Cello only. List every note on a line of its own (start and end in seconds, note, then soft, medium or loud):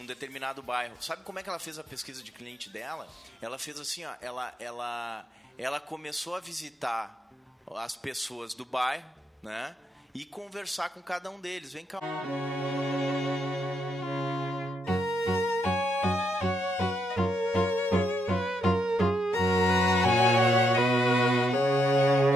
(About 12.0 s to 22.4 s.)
12.00 12.24 D#3 medium
12.25 13.99 C#3 medium
14.03 14.65 C#3 medium
14.88 14.96 F#2 medium
15.27 15.35 F#2 medium
15.65 15.73 F#2 medium
16.03 16.11 F#2 medium
16.41 16.49 F#2 medium
16.79 16.87 F#2 medium
17.17 17.25 F#2 medium
17.54 17.62 F#2 medium
17.92 18.00 F#2 medium
18.28 18.36 F#2 medium
18.64 18.72 F#2 medium
18.99 19.07 F#2 medium
19.34 20.06 F#2 medium
20.04 20.78 A#2 medium
20.76 21.55 B2 medium
21.53 22.36 C#3 medium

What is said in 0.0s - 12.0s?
determinado bairro. Sabe como é que ela fez a pesquisa de cliente dela? Ela fez assim, ó, ela, ela, ela começou a visitar as pessoas do bairro, né? E conversar com cada um deles. Vem cá,